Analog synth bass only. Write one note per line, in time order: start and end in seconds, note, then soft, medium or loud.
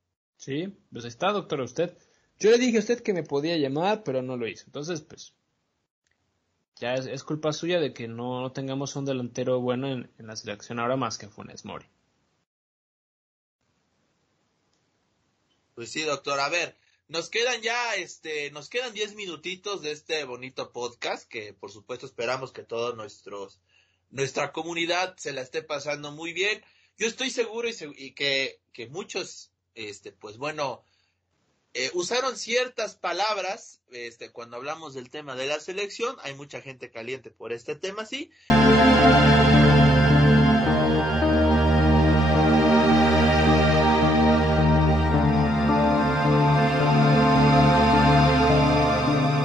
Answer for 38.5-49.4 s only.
38.50 38.76 D3 soft
38.99 39.32 D3 medium
39.54 39.87 D3 medium
40.10 40.44 D3 medium
40.66 41.00 D#3 medium
41.22 41.56 D#4 medium
41.79 42.12 D#3 medium
42.35 42.68 D#3 medium
42.91 43.24 D#3 medium
43.47 43.80 D#3 medium
44.02 44.36 D#3 medium
44.58 44.91 D#3 soft
45.14 45.47 D3 medium
45.69 46.02 D4 medium
46.25 46.58 D3 medium
46.80 47.14 D3 medium
47.36 47.70 D3 soft
47.93 48.27 D3 soft
48.50 48.84 D3 medium
49.07 49.42 D3 soft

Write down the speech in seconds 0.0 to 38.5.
Sí, pues está, doctor, usted. Yo le dije a usted que me podía llamar, pero no lo hizo. Entonces, pues, ya es, culpa suya de que no, tengamos un delantero bueno en, en la selección ahora más que Funes Mori. Pues sí, doctor. A ver, nos quedan ya, este, nos quedan diez minutitos de este bonito podcast que, por supuesto, esperamos que todos nuestros, nuestra comunidad se la esté pasando muy bien. Yo estoy seguro y, que, muchos, este, pues bueno, eh, usaron ciertas palabras, este, cuando hablamos del tema de la selección, hay mucha gente caliente por este tema, sí.